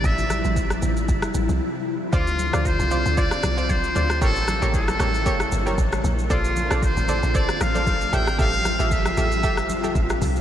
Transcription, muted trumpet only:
X:1
M:4/4
L:1/8
Q:"Swing 16ths" 1/4=115
K:F
V:1 name="Muted trumpet"
e2 z6 | F2 c2 d2 c2 | A2 A4- A z | F2 c2 d f2 g |
f2 e4 z2 |]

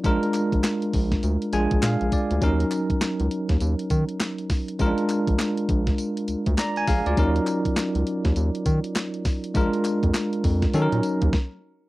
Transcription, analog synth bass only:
X:1
M:4/4
L:1/16
Q:"Swing 16ths" 1/4=101
K:Ebm
V:1 name="Analog synth bass" clef=bass
B,,, z2 B,,, z2 B,,,2 =D,, z B,,, B,,, B,, B,,, z D,, | E,,2 z D,, z D,, z E,, E,, z E, z4 z | B,,, z2 B,,, z2 B,,,2 z2 =D,, D,, z2 B,,, D,, | E,,2 z D,, z D,, z E,, E,, z E, z4 z |
B,,, z2 F,, z2 F,,2 E, B,, z E,, z4 |]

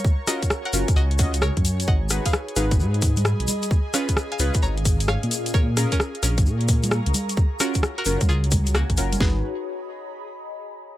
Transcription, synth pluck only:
X:1
M:4/4
L:1/16
Q:"Swing 16ths" 1/4=131
K:G#dor
V:1 name="Synth pluck"
z2 [Fd]2 z [Af]2 z [Fd]2 z2 [Ac]2 z2 | [df]2 z [Ge]2 z [Ge]2 z8 | z2 [ce]2 z [eg]2 z [ca]2 z2 [ce]2 z2 | [Ac]2 z [CA]2 z [CA]2 z8 |
z2 [FA]2 z [FA]2 z [EG]2 z2 [A,F]2 z2 | G2 z12 z2 |]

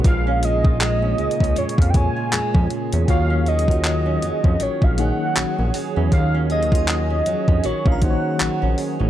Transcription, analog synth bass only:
X:1
M:4/4
L:1/16
Q:"Swing 16ths" 1/4=79
K:Ebm
V:1 name="Analog synth bass" clef=bass
B,,,6 D,, D,, F,, F,,2 z F,, F,, z _F,, | E,,6 F,, F,, B,,, B,,,2 z B,,, B,,, z _F,, | E,,6 F,, F,, B,,, B,,,2 z B,,, B,,, z =A,,, |]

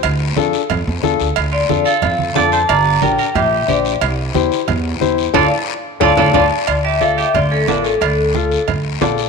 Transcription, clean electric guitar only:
X:1
M:4/4
L:1/16
Q:1/4=180
K:Dm
V:1 name="Clean electric guitar"
z16 | z2 F4 A6 d2 c2 | d4 B2 B2 G4 G3 z | z16 |
[FAd]2 z6 [FAd]2 [FAd]2 [FAd]2 z2 | F2 G2 A2 G2 F2 ^C2 D2 C2 | D8 z8 |]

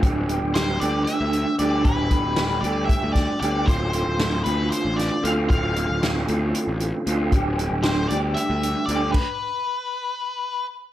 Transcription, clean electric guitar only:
X:1
M:7/8
L:1/8
Q:1/4=115
K:Gmix
V:1 name="Clean electric guitar"
[G,,D,G,DG] [G,DG] [G,,D,G,DG] [G,DG]3 [D,G,DG] | [G,,D,G,DG] [G,DG] [G,,D,G,DG] [G,DG]3 [D,G,DG] | [D,,A,,D,A,CF] [D,A,CF] [D,,A,,D,A,CF] [D,A,CF]3 [D,A,CF] | [D,,A,,D,A,CF] [D,A,CF] [D,,A,,D,A,CF] [D,A,CF]3 [D,A,CF] |
[G,,D,G,DG] [G,DG] [G,,D,G,DG] [G,DG]3 [D,G,DG] | z6 z |]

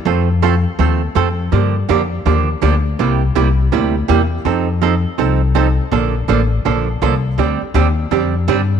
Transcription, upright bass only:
X:1
M:4/4
L:1/8
Q:"Swing" 1/4=164
K:Fmix
V:1 name="Upright bass" clef=bass
F,,4 E,,2 F,,2 | G,,2 F,,2 E,,2 D,,2 | C,,2 C,,2 D,,2 =E,,2 | F,,4 C,,4 |
B,,,2 A,,,2 B,,,2 C,,2 | D,, z E,,2 F,,2 G,,2 |]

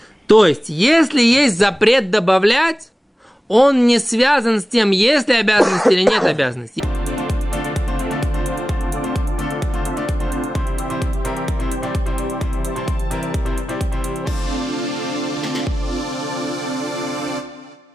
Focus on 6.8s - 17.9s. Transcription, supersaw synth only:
X:1
M:4/4
L:1/16
Q:1/4=129
K:Dm
V:1 name="Supersaw synth"
[CDFAd]2 [CDFAd]4- [CDFAd] [CDFAd] [CDFAd]2 [CDFAe]2 [CDFAc]4 | [CDFAd]2 [CDFAd]4- [CDFAd] [CDFAd] [CDFAd]2 [CDFAe]2 [CDFAc]4 | [Gce]2 [Gce]4- [Gce] [Gce] [Gce]2 [Gcg]2 [Gcd]4 | [Gce]2 [Gce]4- [Gce] [Gce] [Gce]2 z [Gcg] [Gcg]2 [Gcg]2 |
[CDFAd]16- | [CDFAd]16 |]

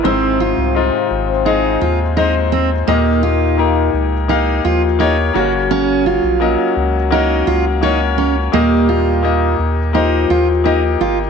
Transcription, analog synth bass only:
X:1
M:4/4
L:1/16
Q:1/4=85
K:Ab
V:1 name="Analog synth bass" clef=bass
A,,,3 C,,2 z A,,,4 E,,6 | E,,6 D,,4 E,,4 _G,,,2- | _G,,,3 B,,,2 z D,,4 D,,6 | E,,6 E,,4 E,,4 G,,,2 |]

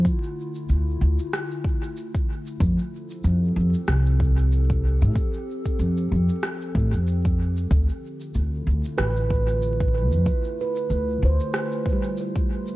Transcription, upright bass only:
X:1
M:4/4
L:1/16
Q:"Swing 16ths" 1/4=94
K:Ddor
V:1 name="Upright bass" clef=bass
z4 D,,2 D,, z8 z | F,, z3 F,,2 F,, z C,,6- C,, A,, | z4 F,,2 F,, z3 A,, F,,4- F,, | D,, z3 D,,2 D,, z A,,,6- A,,, F,, |
z4 D,,2 D,, z8 z |]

